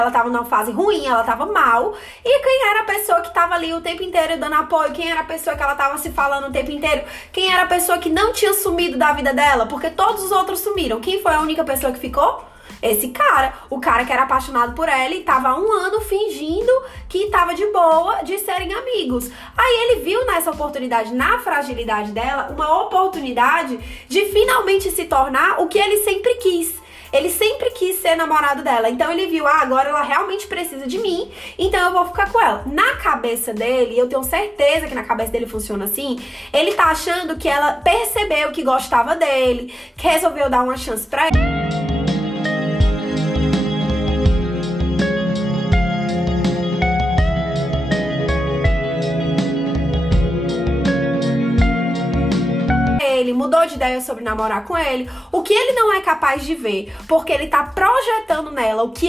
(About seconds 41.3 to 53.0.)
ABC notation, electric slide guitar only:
X:1
M:4/4
L:1/8
Q:1/4=82
K:Db
V:1 name="Electric slide guitar"
f3 e2 z3 | z2 d2 f3 g | =e2 _e ^c =e3 z | z2 d2 f3 g |]